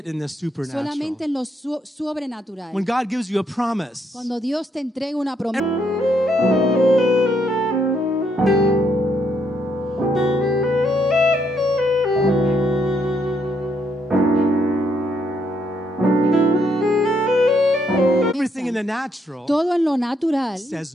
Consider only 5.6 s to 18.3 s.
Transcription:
Already playing: grand piano F#2 F#3 A3 C4 E4, alto saxophone E4
5.78 alto saxophone G#4
6.00 alto saxophone C5
6.28 alto saxophone E5
6.39 grand piano B2 F#3
6.45 grand piano A3 C4
6.51 grand piano D#4, alto saxophone D#5
6.76 alto saxophone C5
6.98 alto saxophone B4
7.26 alto saxophone A#4
7.48 alto saxophone A4
7.72 alto saxophone C4
7.95 alto saxophone D#4
8.22 alto saxophone F#4
8.38 grand piano E2 B2 D3 G3 A3 F#5
8.46 alto saxophone G4
9.98 grand piano C#3 A3 B3 E4 G4
10.15 alto saxophone F#4
10.40 alto saxophone G4
10.63 alto saxophone B4
10.85 alto saxophone C#5
11.11 alto saxophone E5
11.34 alto saxophone D5
11.57 alto saxophone C#5
11.78 alto saxophone B4
12.05 alto saxophone G4
12.15 grand piano C#2 C#3
12.21 grand piano G3 B3
12.26 grand piano E4, alto saxophone F#4
14.10 grand piano F#2 F#3 A#3 D4 E4
15.98 grand piano B2 F#3 A3
16.03 grand piano C#4 D4
16.32 alto saxophone E4
16.54 alto saxophone F#4
16.81 alto saxophone G#4
17.05 alto saxophone A4
17.27 alto saxophone B4
17.48 alto saxophone C#5
17.74 alto saxophone D5
17.88 grand piano G#2 F#3 C4 D#4
17.93 grand piano E4
17.98 alto saxophone C5
18.22 alto saxophone A#4

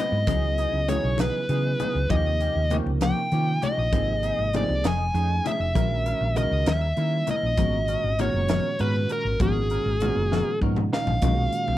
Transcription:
Already playing: tine electric piano F#3 B3 C4 E4 B4, clean electric guitar C4 E4 B4, lead electric guitar D#5
0.12 fingered electric bass G#2
0.27 fingered electric bass C#2, tine electric piano C#3 F#3 B3 E4 G#4, clean electric guitar E3 B3 D#4 G#4, kick, closed hi-hat, high conga
0.58 clean electric guitar B3 D#4 G#4, closed hi-hat
0.72 fingered electric bass C#2, low conga
0.88 tine electric piano C#3 F#3 B3 E4 G#4, clean electric guitar E3 B3 D#4 G#4, lead electric guitar C#5, closed hi-hat, low conga
1.04 fingered electric bass B1
1.18 clean electric guitar E3 B3 D#4 G#4, lead electric guitar B4, snare, closed hi-hat, high conga
1.49 tine electric piano C#3 F#3 B3 E4 G#4, fingered electric bass C#3, clean electric guitar E3 B3 D#4 G#4, closed hi-hat
1.80 clean electric guitar B3 D#4 G#4, closed hi-hat, low conga
1.95 fingered electric bass C#2
2.09 fingered electric bass D#2, tine electric piano C3 F3 A#3 D#4 G4, clean electric guitar F3 A#3 C#4 G4, lead electric guitar D#5, kick, closed hi-hat, high conga
2.26 low conga
2.40 clean electric guitar A#3 C#4 G4, closed hi-hat
2.55 fingered electric bass D#2
2.70 tine electric piano C3 F3 A#3 D#4 A#4, clean electric guitar F3 A#3 C#4 G4, closed hi-hat, low conga
2.86 fingered electric bass C#2, low conga
3.01 clean electric guitar F3 A#3 C#4 G4, lead electric guitar G5, snare, closed hi-hat, high conga
3.17 low conga
3.31 tine electric piano C3 F3 A#3 D#4 F4, fingered electric bass D#3, clean electric guitar F3 A#3 C#4 G4, closed hi-hat, low conga
3.62 clean electric guitar A#3 C#4 G4, lead electric guitar D#5, closed hi-hat, low conga
3.78 fingered electric bass A#1
3.93 fingered electric bass G#1, tine electric piano C3 F3 A#3 D#4 G#4, clean electric guitar F3 C4 D#4 G#4, kick, closed hi-hat, high conga
4.23 clean electric guitar C4 D#4 G#4, closed hi-hat
4.38 fingered electric bass G#1, low conga
4.53 tine electric piano C3 F3 A#3 D#4 G#4, clean electric guitar F3 C4 D#4 G#4, lead electric guitar D5, closed hi-hat, low conga
4.69 fingered electric bass C2
4.84 fingered electric bass F1, clean electric guitar A3 C#4 D#4 G#4, lead electric guitar G#5, snare, closed hi-hat, high conga
5.14 fingered electric bass F2, tine electric piano F3 A3 C#4 D#4 G#4, clean electric guitar A3 C#4 D#4 G#4, closed hi-hat
5.44 clean electric guitar C#4 D#4 G#4, lead electric guitar E5, closed hi-hat, low conga
5.60 fingered electric bass F1
5.74 fingered electric bass A#1, tine electric piano D#3 G#3 C#4 F#4 A#4, clean electric guitar G#3 C#4 E4 A#4, kick, closed hi-hat, high conga
6.06 clean electric guitar C#4 E4 A#4, closed hi-hat
6.21 fingered electric bass A#1, low conga
6.35 tine electric piano D#3 G#3 C#4 F#4 A#4, clean electric guitar G#3 C#4 E4 A#4, lead electric guitar D#5, closed hi-hat, low conga
6.51 fingered electric bass C#2
6.66 fingered electric bass D#2, clean electric guitar G3 C#4 E4 A#4, lead electric guitar E5, snare, closed hi-hat, high conga
6.96 tine electric piano D#3 G3 A#3 C#4 E4, fingered electric bass D#3, clean electric guitar G3 C#4 E4 A#4, closed hi-hat
7.27 clean electric guitar C#4 E4 A#4, lead electric guitar D#5, closed hi-hat, low conga
7.43 fingered electric bass A#1
7.57 fingered electric bass G#1, tine electric piano A#2 D#3 G#3 C#4 F#4, clean electric guitar B3 C#4 F#4 A#4, kick, closed hi-hat, high conga
7.88 clean electric guitar C#4 F#4 A#4, closed hi-hat
8.04 fingered electric bass G#1, low conga
8.18 tine electric piano A#2 D#3 G#3 C#4 F#4, clean electric guitar B3 C#4 F#4 A#4, lead electric guitar C#5, closed hi-hat, low conga
8.34 fingered electric bass F#1
8.48 clean electric guitar B3 C#4 F#4 A#4, snare, closed hi-hat, high conga
8.79 fingered electric bass G#2, tine electric piano A#2 D#3 G#3 C#4 F#4, clean electric guitar B3 C#4 F#4 A#4, lead electric guitar B4, closed hi-hat
9.09 clean electric guitar C#4 F#4 A#4, lead electric guitar A#4, closed hi-hat
9.25 fingered electric bass G#1
9.40 fingered electric bass G#1, tine electric piano A#2 D#3 G#3 C#4 F#4, clean electric guitar B3 C#4 F#4 A#4, lead electric guitar G#4, kick, closed hi-hat, high conga, low conga
9.57 low conga
9.70 clean electric guitar C#4 F#4 A#4, closed hi-hat
9.86 fingered electric bass G#1
10.00 tine electric piano A#2 D#3 G#3 C#4 F#4, clean electric guitar B3 C#4 F#4 A#4, closed hi-hat, low conga
10.16 fingered electric bass F#1, low conga
10.32 clean electric guitar B3 C#4 F#4 A#4, snare, high conga
10.61 fingered electric bass G#2, tine electric piano A#2 D#3 G#3 C#4 D#4 F#5, clean electric guitar B3 C#4 F#4 A#4, kick, high conga
10.76 mid tom, high conga
10.93 clean electric guitar C#4 F#4 A#4, tine electric piano D#5, lead electric guitar F5, snare, low conga
11.07 fingered electric bass A#1, floor tom, low conga
11.22 fingered electric bass B1, tine electric piano A#2 D#3 G#3 C#4 F#4, clean electric guitar G#3 D#4 F#4, kick, closed hi-hat, high conga, low conga
11.53 closed hi-hat, low conga
11.68 fingered electric bass B1, low conga

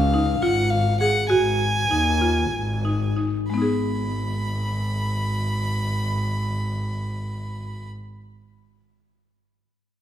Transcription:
Already playing: double bass C#2, violin F5
0.14 marimba D#4
0.42 double bass G#1, marimba F4, violin F#5
0.70 violin F5
1.00 marimba G#4, violin F#5
1.29 double bass G#1, marimba F#4, violin G#5
1.90 double bass D#2, marimba D#4
2.21 marimba F4
2.53 double bass G#1
2.85 marimba D#4
3.16 marimba D#4
3.49 double bass G#1, marimba G#3, violin B5
3.54 marimba B3 D#4
3.62 marimba G#4

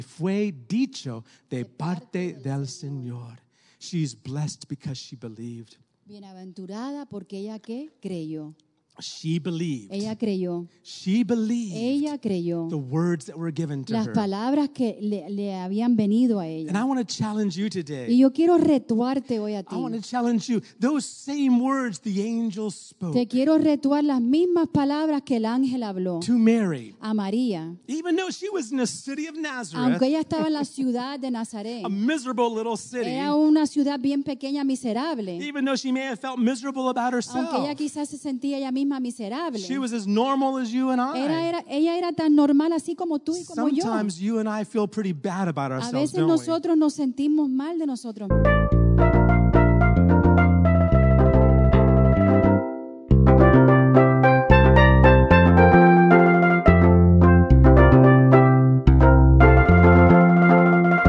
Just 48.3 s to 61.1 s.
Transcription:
Already playing: fingered electric bass A1, steel pan D4 F4 A4 C5
48.45 steel pan D5
48.72 fingered electric bass A#1
48.98 steel pan D4 F4 A#4 E5
49.13 fingered electric bass A#1, steel pan D4 F4 A#4
49.29 steel pan F5
49.53 fingered electric bass A#1, steel pan D4 F4 A#4 E5
49.81 steel pan F5
49.96 fingered electric bass F2
50.09 steel pan D4 F4 A#4
50.23 fingered electric bass F2, steel pan D4 F4 A#4
50.38 steel pan F5
50.65 steel pan E5
50.75 steel pan E5
50.81 steel pan E5
50.88 steel pan E5
50.92 fingered electric bass C2, steel pan E5
51.03 steel pan E5
51.11 steel pan E5
51.18 steel pan C4 E4 G4 E5
51.25 steel pan E5
51.33 fingered electric bass C2, steel pan C4 E4 A4 E5
51.41 steel pan E5
51.49 steel pan E5
51.58 steel pan E5
51.64 steel pan E5
51.72 fingered electric bass C2, steel pan C4 E4 A4 E5
51.79 steel pan E5
51.88 steel pan E5
51.97 steel pan E5
52.05 steel pan E5
52.12 steel pan E5
52.16 fingered electric bass G2
52.21 steel pan E5
52.27 steel pan C4 E4 G4 E5
52.34 steel pan E5
52.42 fingered electric bass G2, steel pan C4 E4 A#4 E5
53.11 fingered electric bass C2
53.27 steel pan C4 E4 G4
53.38 steel pan C4 E4 F4 G4 D5
53.53 fingered electric bass C3, steel pan C4 E4 A#4
53.68 steel pan G4 D5
53.94 steel pan C4 E4 G4 E5
54.23 steel pan C5 G5
54.50 fingered electric bass C2, steel pan C5 A5
54.64 steel pan C4 E4 G4
54.76 steel pan D5 A#5
55.03 steel pan C4 E4 G4 C5 A5
55.30 fingered electric bass F2, steel pan C5 A5
55.45 steel pan C4 F4 A4
55.57 steel pan C4 F4 A4 A#4 G5
55.63 steel pan G5
55.72 fingered electric bass F3, steel pan C4 F4 A4 G5
55.82 steel pan G5
55.87 steel pan G5
55.97 steel pan G5
56.11 steel pan C4 F4 G4 A4 F5
56.19 steel pan F5
56.26 steel pan F5
56.34 steel pan F5
56.42 steel pan F5
56.50 steel pan F5
56.66 fingered electric bass F2, steel pan G4 E5
56.81 steel pan C4 F4 A4
57.21 steel pan C4 F4 C5
57.50 fingered electric bass C2
57.64 steel pan C4 E4 G4
57.77 steel pan C4 E4 F4 A#4 D5
57.92 fingered electric bass C3, steel pan C4 E4 G4
58.04 steel pan G4 D5
58.31 steel pan C4 E4 G4 E5
58.87 fingered electric bass C2
59.00 steel pan C4 E4 A#4
59.40 steel pan C4 E4 G4 A4 F5
59.48 steel pan F5
59.57 steel pan F5
59.65 fingered electric bass F2, steel pan F5
59.72 steel pan F5
59.78 steel pan F5
59.83 steel pan C4 F4 A4 F5
59.93 steel pan C4 F4 F5
59.97 steel pan A4 F5
60.07 fingered electric bass F3, steel pan C4 F4 A4 F5
60.14 steel pan F5
60.21 steel pan F5
60.29 steel pan F5
60.37 steel pan F5
60.42 steel pan F5
60.49 steel pan C4 F4 A4 F5
60.58 steel pan F5
60.66 steel pan F5
60.73 steel pan F5
60.84 steel pan F5
60.91 steel pan F5
60.98 steel pan F5
61.05 fingered electric bass F2, steel pan F5

